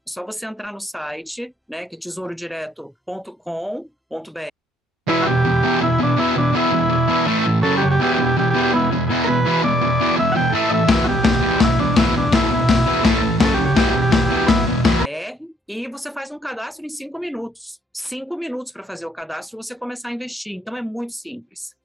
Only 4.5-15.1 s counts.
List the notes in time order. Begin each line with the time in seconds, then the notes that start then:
5.08 E2 B2 E3 E4 G#4 B4
5.22 E4 F#4 G#4 B4
5.27 E2 B2 G4
5.45 E2 B2 G#3 E4 B4
5.63 E2 B2 E3
5.81 E2 B2 E4 G#4 B4
5.99 E2 B2 D4
6.18 E2 B2 E3 E4 G#4 B4
6.37 E2 B2 D4
6.54 E2 B2 E3 E4 G#4 B4
6.72 E2 B2 E4 G#4 B4
6.90 E2 B2 E4 G#4 D5
7.08 E2 B2 E3
7.25 A2 E3 A3 E4 A4 E5
7.46 A2 E3
7.62 F#2 C#3 F#3 C#4 F#4 A4 C#5
7.78 G4
7.82 F#2 C#3
7.91 G4
7.99 E2 B2 E3 B3 E4 G4 G#4
8.15 G4
8.19 E2 B2 B3 E4 G#4
8.26 G4
8.37 E2 B2 B3 E4 G4 G#4
8.51 E2 G4
8.55 B2 E3
8.62 G4
8.71 E2 B2 B3 E4 G#4
8.75 E4
8.91 E2 B2
9.07 E2 B2 B3 E4 G#4
9.11 E3
9.24 E2 B2 A#4 B4
9.44 E2 B2 E3 B3 E4 G#4
9.63 E2 B2 B3 E4 G#4 D5
9.78 E2 B2 B3 E4 G#4
10.00 E2 B2 E3
10.16 E2 B2 B3 E4 G#4 E5
10.32 E2 B2 F#5
10.37 G5
10.50 A2 A3 E4 A4
10.54 E3 A3 E5
10.70 A2 E3 D#5
10.74 E5
10.87 E2 B2 E3 B3 E4 G#4, kick, snare, open hi-hat
10.92 E4
11.04 E2 B2 B3 E4 F#4 G#4
11.09 G4
11.24 E2 B2 G#3 B3 E4, kick, snare, open hi-hat
11.41 E2 B2 E3
11.60 E2 B2 B3 E4 G#4, kick, snare, open hi-hat
11.79 E2 B2 D4
11.96 E2 B2 E3 B3 E4 G#4, kick, snare, open hi-hat
12.14 E2 B2 D4
12.32 E2 B2 E3 B3 E4 G#4, kick, snare, open hi-hat
12.51 E2 B2 B3 E4 G#4
12.68 E2 B2 B3 E4 G#4, kick, snare, open hi-hat
12.86 E2 B2 E3
13.03 A2 E3 A3 E4 A4, kick, snare, open hi-hat
13.22 A2 E3
13.40 F#2 C#3 F#3 C#4 F#4 C#5, kick, snare, open hi-hat
13.44 A4
13.54 F#2 G4
13.58 C#3
13.65 G4
13.76 E2 B2 E3 B3 E4 G4 G#4, kick, snare, open hi-hat
13.90 G4
13.94 E2 B2 B3 E4 G#4
14.02 G4
14.11 E2 B2 B3 E4 G4 G#4, kick, snare, open hi-hat
14.25 G4
14.29 E2 B2 E3
14.37 G4
14.47 E2 B2 B3 E4 G#4, kick, snare, open hi-hat
14.67 E2 B2
14.84 E2 B2 E3 B3 E4 G#4, kick, snare, open hi-hat
15.00 E2 A#4